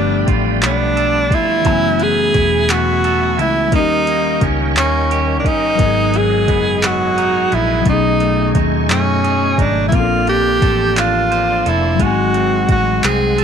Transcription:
Already playing: fingered electric bass G1, tine electric piano F3 A3 B3 D4 G4, clean electric guitar G3 B3, tonewheel organ A3 D5 G5 B5, tenor saxophone D4
0.28 fingered electric bass A1, clean electric guitar F4, kick, closed hi-hat
0.63 fingered electric bass B1, clean electric guitar B3, tenor saxophone D4, clap, closed hi-hat
0.97 clean electric guitar A4, closed hi-hat
1.31 fingered electric bass E1, tenor saxophone E4, clean electric guitar F4, kick, closed hi-hat
1.61 tine electric piano E3 G#3, closed hi-hat
1.65 fingered electric bass F#1, clean electric guitar F#3, tine electric piano B3, tonewheel organ E5 G#5, kick
1.70 tine electric piano A3 C#4 G#5
2.00 clean electric guitar B3, tenor saxophone G#4, closed hi-hat
2.34 fingered electric bass E1, clean electric guitar E4, kick, closed hi-hat
2.69 clean electric guitar B3, tenor saxophone F#4, clap, closed hi-hat
3.04 clean electric guitar A4, closed hi-hat
3.38 fingered electric bass C#2, clean electric guitar E4, tenor saxophone E4, closed hi-hat
3.68 tine electric piano G3 A#3
3.72 fingered electric bass D#2, clean electric guitar D#3, tine electric piano C#4, tenor saxophone D#4, tonewheel organ A#4 D#5 G5 C#6, kick, closed hi-hat
3.76 tine electric piano D#4 G4
4.07 clean electric guitar A#3, closed hi-hat
4.41 fingered electric bass C#2, clean electric guitar C#4, kick, closed hi-hat
4.76 fingered electric bass D#2, clean electric guitar A#3, tenor saxophone C#4, clap, closed hi-hat
5.11 clean electric guitar G4, closed hi-hat
5.40 tenor saxophone D4
5.45 fingered electric bass G1, clean electric guitar C#4, tenor saxophone D#4, kick, closed hi-hat
5.75 tine electric piano F#3 A#4
5.79 fingered electric bass G#1, clean electric guitar G#2, tine electric piano B3 D#5, tonewheel organ G#4 F#5 G#5, kick, closed hi-hat
5.86 tine electric piano G#4
6.14 clean electric guitar F#3, tenor saxophone G#4, closed hi-hat
6.48 fingered electric bass F#1, clean electric guitar B3, kick, closed hi-hat
6.83 clean electric guitar F#3, tenor saxophone F#4, clap, closed hi-hat
7.18 clean electric guitar D#4, closed hi-hat
7.51 fingered electric bass A#1, clean electric guitar B3, tenor saxophone E4, closed hi-hat
7.82 tine electric piano F#3 A3, tonewheel organ A3 C#6, closed hi-hat
7.86 fingered electric bass B1, clean electric guitar B2, tine electric piano C#4, tenor saxophone D#4, tonewheel organ G#5, kick
7.90 tine electric piano D#4 G#4
8.20 clean electric guitar A3, closed hi-hat
8.55 fingered electric bass D#2, clean electric guitar D#4, kick, closed hi-hat
8.90 fingered electric bass F#2, clean electric guitar A3, tenor saxophone C#4, clap, closed hi-hat
9.24 clean electric guitar G#4, closed hi-hat
9.58 fingered electric bass G#1, tenor saxophone D4, clean electric guitar D#4, kick, closed hi-hat
9.88 tine electric piano F3 A#3, tonewheel organ A#3 D5 C6, tenor saxophone E4, closed hi-hat
9.92 fingered electric bass A#1, clean electric guitar A#3, tine electric piano C4, tenor saxophone F4, kick
9.97 tine electric piano C#4 A4
10.03 tine electric piano D4
10.27 clean electric guitar D4, tenor saxophone G4, closed hi-hat
10.62 fingered electric bass A1, clean electric guitar A4, kick, closed hi-hat
10.97 clean electric guitar D4, tenor saxophone F4, clap, closed hi-hat
11.32 clean electric guitar C5, closed hi-hat
11.66 fingered electric bass F1, tenor saxophone E4, clean electric guitar A4, closed hi-hat
11.95 tine electric piano F#3 G#3
11.99 fingered electric bass G#1, tonewheel organ G#3 F#5, clean electric guitar G#3, tine electric piano B3, tenor saxophone F#4, kick, closed hi-hat
12.03 tine electric piano D#4 G#5
12.07 tine electric piano C4
12.34 clean electric guitar C4, closed hi-hat
12.69 fingered electric bass A1, clean electric guitar F#4, tenor saxophone F#4, kick, closed hi-hat
13.04 fingered electric bass C2, clean electric guitar C4, tenor saxophone G#4, clap, closed hi-hat
13.38 clean electric guitar A4, closed hi-hat

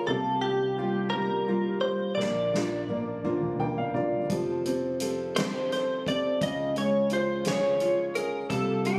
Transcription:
Already playing: upright piano G#3 C#4 F4
0.07 fingered electric bass C2, steel-string acoustic guitar C3 G3 A#3 F4 G4, upright piano C3, clean electric guitar A4
0.41 upright piano G3, steel-string acoustic guitar A#3 F4 G4, clean electric guitar G4
0.78 steel-string acoustic guitar G3 A#3 F4 G4, upright piano F4
1.10 steel-string acoustic guitar G3 A#3 F4 G4, clean electric guitar A#4
1.14 steel-string acoustic guitar C3, upright piano G3
1.48 steel-string acoustic guitar G3 A#3 F4 G4, upright piano F4
1.81 upright piano G3, steel-string acoustic guitar A#3 F4 G4, clean electric guitar C5
2.15 fingered electric bass A#1, steel-string acoustic guitar A#2 D3 F3 A#3 A#4, upright piano A#3, clean electric guitar D5
2.19 steel-string acoustic guitar D4, snare
2.53 steel-string acoustic guitar F3 A#3 D4 A#4, upright piano F4, snare
2.88 steel-string acoustic guitar F3 A#3 D4 A#4, upright piano A#3, high tom
3.24 steel-string acoustic guitar A#2 D3 F3 A#3 D4 A#4, upright piano F4, mid tom
3.41 mid tom
3.59 steel-string acoustic guitar F3 A#3 D4 A#4, upright piano A#3 G5, mid tom
3.77 upright piano F5, floor tom
3.94 steel-string acoustic guitar F3 A#3 D4 A#4, upright piano F4 D5, floor tom
4.12 floor tom
4.30 fingered electric bass F1, steel-string acoustic guitar F3 C4 G4 A4, upright piano F3, kick, closed hi-hat
4.65 upright piano C4, steel-string acoustic guitar C4 G4 A4, closed hi-hat
5.00 steel-string acoustic guitar F3 C4 G4 A4, upright piano A4, closed hi-hat
5.36 steel-string acoustic guitar F3 C4 G4, upright piano C4, clean electric guitar C5, snare, closed hi-hat
5.72 steel-string acoustic guitar F3 C4 G4 A4, upright piano A4, clean electric guitar C5, snare, closed hi-hat
6.06 upright piano C4, steel-string acoustic guitar C4 G4 A4, clean electric guitar D5, kick, closed hi-hat
6.41 fingered electric bass C#2, steel-string acoustic guitar C#3 F3 C#4 F4 G#4, upright piano C#3, clean electric guitar D#5, kick, closed hi-hat
6.76 upright piano G#3, steel-string acoustic guitar C#4 F4 G#4, clean electric guitar C#5, closed hi-hat
7.10 steel-string acoustic guitar F3 C#4 F4 G#4, upright piano F4, clean electric guitar C5, closed hi-hat
7.45 steel-string acoustic guitar C#3 F3 C#4 F4 G#4, upright piano G#4, clean electric guitar C#5, snare, closed hi-hat
7.80 steel-string acoustic guitar F3 C#4 F4 G#4, upright piano F4, closed hi-hat
8.15 steel-string acoustic guitar C#4 F4 G#4, upright piano G#4, clean electric guitar A#4, closed hi-hat
8.49 fingered electric bass C2, steel-string acoustic guitar C3 G3 A#3 F4 G4, upright piano C3, clean electric guitar A4, kick, closed hi-hat
8.84 upright piano G3, steel-string acoustic guitar A#3 F4 G4, clean electric guitar G4, closed hi-hat

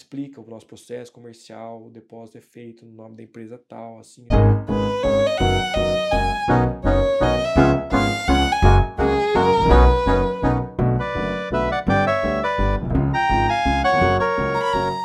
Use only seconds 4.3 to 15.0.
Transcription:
4.32 grand piano G#1 G#2 D#3 G#3 C#4 G#4, upright bass G#1
4.68 grand piano G#1 G#2 D#3 G#3 C#4 G#4, upright bass G#1, violin B4
5.03 grand piano G#1 G#2 D#3 G#3 C#4 G#4, upright bass G#1, violin C#5
5.26 violin D#5
5.38 upright bass F#1, grand piano F#2 D#3 F#3 B3 F#4, violin F#5
5.74 upright bass F#1, grand piano F#2 D#3 F#3 B3 F#4, violin D#5
6.12 upright bass F#1, grand piano F#2 C#3 F#3 G#3 A#3 F#4, violin G#5
6.48 upright bass B1, grand piano B1 B2 D#3 B3 C#4 F#4, bandoneon B3 C#4 D#4
6.84 upright bass F#1, grand piano F#1 F#2 D#3 B3 C#4 F#4, bandoneon B3 C#4 D#4, violin C#5
7.20 upright bass B1, grand piano B1 B2 D#3 B3 C#4 F#4, bandoneon B3 C#4 D#4, violin D#5
7.45 violin E5
7.56 upright bass C#2, grand piano C#2 C#3 F3 B3 C#4 G#4, bandoneon B3 C#4 F4
7.92 upright bass G#1, grand piano G#1 G#2 F3 B3 C#4 G#4, bandoneon B3 C#4 F4, violin F5
8.27 upright bass C#2, grand piano C#2 C#3 F3 B3 C#4 G#4, bandoneon B3 C#4 F4, violin F#5
8.52 violin G#5
8.62 upright bass F#1, grand piano F#2 F#3 A#3 C#4 G#4, bandoneon G#3 A#3 F#4
8.97 upright bass C#2, grand piano C#2 C#3 F#3 A#3 C#4 G#4, bandoneon G#3 A#3 F#4, violin G#4
9.34 upright bass F#1, grand piano F#2 F#3 A#3 C#4 G#4, bandoneon G#3 A#3 F#4, violin A#4
9.57 grand piano G#1 A1, upright bass G#1
9.62 upright bass A1 A#1, grand piano A#1
9.69 grand piano B1 B2 D#3 B3 C#4 F#4, upright bass B1, bandoneon B3 C#4 D#4, violin B4
10.06 upright bass F#1, grand piano F#1 F#2 D#3 B3 C#4 F#4, bandoneon B3 C#4 D#4
10.42 upright bass B1, grand piano B1 B2 D#3 B3 C#4 F#4, bandoneon B3 C#4 D#4
10.79 upright bass B1, grand piano B1 B2 D3 A3 B3 F#4
10.99 bandoneon B4 D5
11.15 upright bass F#1, grand piano F#1 F#2 D3 A3 B3 F#4
11.51 upright bass B1, grand piano B1 B2 D3 A3 B3 F#4, bandoneon B4 E5
11.72 bandoneon D5 F#5
11.87 upright bass G1, grand piano G1 G2 D3 G3 B3 G4, bandoneon D5 G5
12.07 bandoneon C#5 E5
12.23 upright bass D2, grand piano D2 D3 G3 B3 G4
12.43 bandoneon B4 D5
12.58 upright bass G1, grand piano G1 G2 D3 G3 B3 G4
12.80 upright bass A#1, grand piano A#1
12.85 upright bass B1, grand piano B1
12.90 upright bass C2, grand piano C2
12.94 grand piano C#2 C#3 F3 G#3 F4, upright bass C#2
13.14 bandoneon G5 A#5
13.29 grand piano G#1 G#2 C#3 F3 G#3 F4, upright bass G#1
13.49 bandoneon F5 G#5
13.65 upright bass C#2, grand piano C#2 C#3 F3 G#3 F4
13.84 bandoneon C#5 F#5
13.88 grand piano D#2
13.93 grand piano E2
13.97 grand piano F2
14.01 upright bass F#1, grand piano F#2 C#3 F#3 A#3 F#4
14.19 bandoneon A#4 C#5
14.37 grand piano C#2 C#3 F#3 A#3 F#4, upright bass C#2
14.54 violin A#5
14.63 violin B5
14.73 upright bass F#1, grand piano F#2 C#3 F#3 A#3 F#4, violin A#5

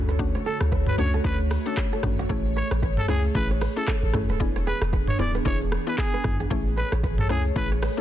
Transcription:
Already playing: 808-style bass D2, analog synth pad D3 A3 F#4 C#5, synth pluck A3 C#4 D4 F#4, downlifter
0.08 kora B4, shaker
0.19 synth pluck A3 C#4 D4 F#4, kick, shaker
0.35 kora C#5, shaker
0.45 kora A4, trumpet A4, shaker
0.61 808-style bass D2, cross-stick, shaker
0.72 kora B4, kick, shaker
0.86 trumpet B4, mid tom, shaker
0.98 808-style bass C#2, synth pluck A3 C#4 D4 F#4, trumpet C#5, kora C#5, shaker
1.13 kora A4, shaker
1.24 808-style bass D2, synth pluck A3 C#4 D4 F#4, trumpet B4, kora C#5, kick, shaker
1.39 shaker
1.50 cross-stick, open hi-hat, shaker
1.66 synth pluck A3 C#4 D4 F#4, trumpet A4, shaker
1.77 kick, cross-stick, clap, shaker
1.92 kora A4, shaker
2.03 808-style bass G#1, synth pluck A3 C#4 D4 F#4, kick, cross-stick, mid tom, shaker
2.19 kora F#4, shaker
2.29 808-style bass A1, synth pluck A3 C#4 E4 G#4, analog synth pad G#4, kora C#5, kick, shaker
2.46 shaker
2.56 kora B4, trumpet C#5, shaker
2.71 808-style bass A1, kora C#5, cross-stick, shaker
2.82 kora B4, kick, shaker
2.97 trumpet A4, mid tom, shaker
3.08 808-style bass C#2, synth pluck A3 C#4 E4 G#4, trumpet G#4, kora C#5, cross-stick, shaker
3.24 shaker
3.35 808-style bass A1, synth pluck A3 C#4 E4 G#4, trumpet B4, kick, shaker
3.50 kora C#5, shaker
3.61 kora B4, cross-stick, open hi-hat, shaker
3.76 synth pluck A3 C#4 E4 G#4, trumpet A4, shaker
3.87 kora A4, kick, cross-stick, clap, shaker
4.03 808-style bass A1, shaker
4.13 synth pluck A3 C#4 E4 G#4, kora A4, kick, cross-stick, mid tom, shaker
4.29 808-style bass D1, kora B4, shaker
4.40 808-style bass E1, analog synth pad E3 B3 D4 G#4, synth pluck B3 D4 E4 G#4, kick, shaker
4.56 kora C#5, shaker
4.66 kora G#4, trumpet B4, shaker
4.82 808-style bass E1, cross-stick, shaker
4.93 kora B4, kick, shaker
5.07 trumpet C#5, mid tom, shaker
5.19 808-style bass D1, synth pluck B3 D4 E4 G#4, kora C#5, trumpet D5, shaker
5.34 kora B4, shaker
5.45 808-style bass E1, synth pluck B3 D4 E4 G#4, trumpet C#5, kora D5, kick, shaker
5.61 shaker
5.72 cross-stick, shaker
5.87 synth pluck B3 D4 E4 G#4, trumpet B4, shaker
5.98 trumpet G#4, kick, cross-stick, clap, shaker
6.13 kora B4, shaker
6.24 808-style bass G#1, synth pluck B3 D4 E4 G#4, kick, cross-stick, mid tom, shaker
6.40 kora G#4, shaker
6.50 808-style bass A1, synth pluck A3 C#4 E4 G#4, analog synth pad A3 G#4 C#5, kora C#5, kick, shaker
6.67 shaker
6.77 kora B4, trumpet B4, shaker
6.92 808-style bass A1, kora C#5, cross-stick, shaker
7.03 kora B4, kick, shaker
7.18 trumpet A4, mid tom, shaker
7.29 808-style bass C#2, synth pluck A3 C#4 E4 G#4, trumpet G#4, kora C#5, cross-stick, shaker
7.45 shaker
7.56 808-style bass A1, synth pluck A3 C#4 E4 G#4, trumpet B4, kick, shaker
7.71 kora C#5, shaker
7.82 kora B4, cross-stick, open hi-hat, shaker
7.97 synth pluck A3

